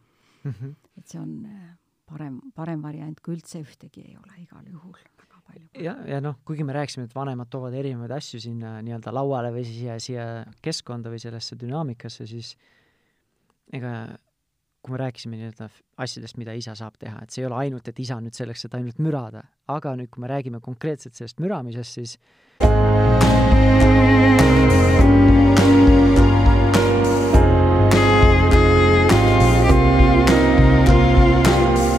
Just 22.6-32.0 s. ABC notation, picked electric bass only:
X:1
M:4/4
L:1/16
Q:1/4=102
K:Fm
V:1 name="Picked electric bass" clef=bass
A,,,3 B,,,3 A,,,2 A,,,4 C,,2 F,,,2 | G,,,6 G,,,2 G,,,8 | F,,,3 G,,,3 F,,,2 F,,,4 A,,,2 B,,,2 | C,,6 C,,2 C,,8 |]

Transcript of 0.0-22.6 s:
mm. -hmm. et see on äh, parem, parem variant, kui üldse ühtegi ei ole igal juhul väga palju. ja, ja noh, kuigi me rääkisime, et vanemad toovad erinevaid asju sinna nii-öelda lauale või siia, siia keskkonda või sellesse dünaamikasse, siis ega kui me rääkisime nii-öelda asjadest, mida isa saab teha, et see ei ole ainult, et isa nüüd selleks, et ainult mürada, aga nüüd, kui me räägime konkreetselt sellest müramisest, siis